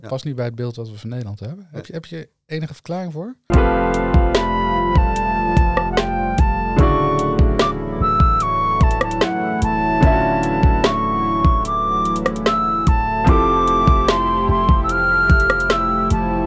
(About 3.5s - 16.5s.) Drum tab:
HH |x---x---x-------x---x---x---x---|x---x---x-------x---xxxxx---x---|x---x---x-------x---xxxxx---x---|x---x---x-------x---xxxxx---x---|
SD |--------o-------------r-o-------|--------o-------------r-o-------|--------o-------------r-o-------|--------o-------------r-o-------|
BD |o-----o-------o-----o-------o---|o-----o-------o-----o-----------|o-----o-------o-------------o---|o-----o-------o-----o-----------|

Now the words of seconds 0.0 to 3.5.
Ja. Pas niet bij het beeld wat we van Nederland hebben. Heb, je, heb je enige verklaring voor?